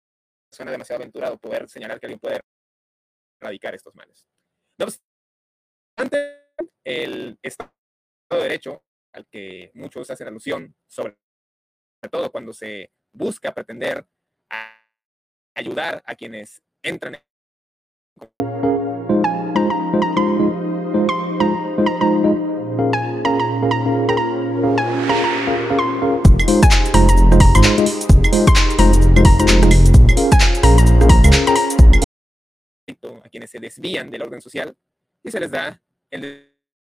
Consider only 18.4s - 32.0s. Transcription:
Already playing: A#2 C#4 F4 G#4 A#4 F5
18.63 C#4 G#4 A#4 F5
18.86 F3 D#4 G4 C5
19.09 G#3 D#4 F4 C5
19.20 C5
19.24 G#5
19.55 G#3 D#4 F4 C5 A#5
19.70 A#5
19.93 G#3 D#4 F4 C5
20.02 A#5
20.16 G#3 D#4 F4 C5 C6
20.40 G#3 D#4 F4 D#5
20.94 G#3 D#4 F4 C5
21.09 C6
21.40 G#3 D#4 F4 C5 A#5
21.78 G#3 D#4 F4 C5
21.86 A#5
22.01 G#3 D#4 F4 C5 A#5
22.24 G#3 D#4 F4 D#5
22.55 A#2 C#4 F4 G#4
22.79 C#4 G#4 A#4 F5
22.93 G#5
23.25 C#4 G#4 A#4 F5 A#5
23.40 A#5
23.63 C#4 G#4 A#4 F5
23.71 A#5
23.86 C#4 G#4 A#4 F5
24.09 C#4 G#4 A#4 G5 A#5
24.17 A#5
24.40 G4, noise sweep
24.63 C#4 G#4 A#4 F5
24.78 G#5
25.09 C#4 G#4 A#4 F5 A#5
25.24 A#5
25.47 C#4 G#4 A#4 F5
25.70 C#4 G#4 A#4 F5
25.79 C6
26.02 C#4 G#4 A#4 F5
26.25 F1 D#4 G4 G#4 C5, kick, cabasa
26.39 cabasa, claves
26.48 G#3 D#4 F4 C5, open hi-hat
26.63 G#5, kick, cross-stick, closed hi-hat, cabasa
26.71 clap, cabasa
26.86 closed hi-hat, cabasa
26.94 F1 G#3 D#4 F4 C5 A#5, cross-stick, open hi-hat
27.09 A#5, closed hi-hat, cabasa
27.17 cabasa
27.32 G#3 D#4 F4 C5, cross-stick, cabasa
27.40 A#5, kick, open hi-hat
27.55 G#1 G#3 D#4 F4 C5 C6, closed hi-hat, cabasa, claves
27.63 clap, cabasa
27.78 G#3 D#4 F4 D#5, closed hi-hat, cabasa
27.86 open hi-hat
28.01 closed hi-hat, cabasa
28.09 F1 A#4, kick, cabasa
28.24 cabasa, claves
28.33 G#3 D#4 F4 C5, open hi-hat
28.47 C6, kick, cross-stick, closed hi-hat, cabasa
28.56 clap, cabasa
28.70 closed hi-hat, cabasa
28.79 F1 G#3 D#4 F4 C5 A#5, open hi-hat
28.93 closed hi-hat, cabasa
29.02 cabasa
29.16 G#3 D#4 F4 C5, cabasa, claves
29.25 F1 A#5, kick, open hi-hat
29.40 G#3 D#4 F4 C5 A#5, closed hi-hat, cabasa
29.48 clap, cabasa
29.63 G#3 D#4 F4 D#5, cross-stick, closed hi-hat, cabasa
29.71 open hi-hat, claves
29.86 closed hi-hat, cabasa
29.94 A#1 C#4 F4 G#4 C5, kick, cabasa
30.09 cabasa, claves
30.17 C#4 G#4 A#4 F5, open hi-hat
30.32 G#5, kick, cross-stick, closed hi-hat, cabasa
30.40 clap, cabasa
30.55 closed hi-hat, cabasa
30.63 A#1 C#4 G#4 A#4 F5 A#5, cross-stick, open hi-hat
30.78 A#5, closed hi-hat, cabasa
30.86 cabasa
31.01 C#4 G#4 A#4 F5, cross-stick, cabasa
31.09 A#5, kick, open hi-hat
31.24 C#2 C#4 G#4 A#4 F5, closed hi-hat, cabasa, claves
31.33 clap, cabasa
31.47 C#4 G#4 A#4 G5 A#5, closed hi-hat, cabasa
31.56 A#5, open hi-hat
31.70 closed hi-hat, cabasa
31.79 A#1 A#4, kick, cabasa
31.93 cabasa, claves

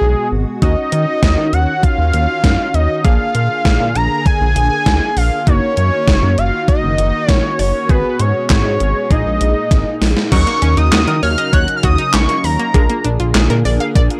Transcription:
Already playing: B2 G#3 B3 F#4 G#4
0.01 B1
0.32 G#1
0.62 D#2 D#3 C#4 D#4 F#4 D#5, kick, closed hi-hat
0.92 D#3, closed hi-hat
1.23 D#2, kick, snare, closed hi-hat
1.38 D#3
1.53 D#2 F#5, closed hi-hat
1.83 F5, kick, closed hi-hat
1.98 D#2
2.14 D#2, closed hi-hat
2.44 F#2, kick, snare, closed hi-hat
2.74 D#2 D#5, closed hi-hat
3.05 A#1 D3 A#3 D4 G#4 F5, kick, closed hi-hat
3.35 A#2, closed hi-hat
3.65 A#1, kick, snare, closed hi-hat
3.80 A#2
3.95 A#1 A#5, closed hi-hat
4.26 G#5, kick, closed hi-hat
4.41 A#1
4.56 A#1, closed hi-hat
4.86 D2, kick, snare, closed hi-hat
5.17 A#1 F5, open hi-hat
5.47 F#1 D#3 A#3 D#4 F#4 C#5, kick, closed hi-hat
5.77 F#2, closed hi-hat
6.08 F#1, kick, snare, closed hi-hat
6.23 F#2
6.38 F#1 F5, closed hi-hat
6.68 D#5, kick, closed hi-hat
6.83 F#1
6.98 F#1, closed hi-hat
7.29 A#1 C#5, kick, snare, closed hi-hat
7.59 F#1 C#5, open hi-hat
7.89 G#1 B2 G#3 B3 F#4 G#4 B4, kick, closed hi-hat
8.20 G#2 C#5, closed hi-hat
8.50 G#1 C#5, kick, snare, clap, closed hi-hat
8.65 G#2
8.80 G#1, closed hi-hat
9.10 A#1 A#2 A#3 D#4 G#4 D#5, kick, closed hi-hat
9.26 A#1
9.41 A#1, closed hi-hat
9.71 G#1, kick, snare, closed hi-hat
10.01 A#1, snare, open hi-hat
10.17 snare
10.32 D#2 C#3 F#3 C#4 D#4 F#4 A#4 C#6, kick, closed hi-hat, crash
10.47 A#3, closed hi-hat
10.62 D#2 C#4, closed hi-hat
10.77 D#2 D#4 D#6, closed hi-hat
10.92 D#2 F#4, snare, clap, closed hi-hat
11.08 D#3 A#4, closed hi-hat
11.23 D#2 C#5 F6, open hi-hat
11.38 D#5, closed hi-hat
11.53 D#2 C#5 F#6, kick, closed hi-hat
11.68 closed hi-hat
11.76 F6
11.83 D#2 F#4 D#6, kick, closed hi-hat
11.98 D#4, closed hi-hat
12.14 A#1 C#4 C#6, snare, clap, closed hi-hat
12.29 A#3, closed hi-hat
12.44 D#2 A#5, open hi-hat
12.59 A#3, closed hi-hat
12.74 A#1 D3 G#3 A#3 D4 F4 G#4 A#4, kick, closed hi-hat
12.89 A#3, closed hi-hat
13.04 A#1 D4, closed hi-hat
13.20 A#1 F4, closed hi-hat
13.35 A#1 G#4, snare, clap, closed hi-hat
13.50 A#2 A#4, closed hi-hat
13.65 A#1 D5, open hi-hat
13.80 F5, closed hi-hat
13.95 A#1 D5, kick, closed hi-hat
14.10 closed hi-hat

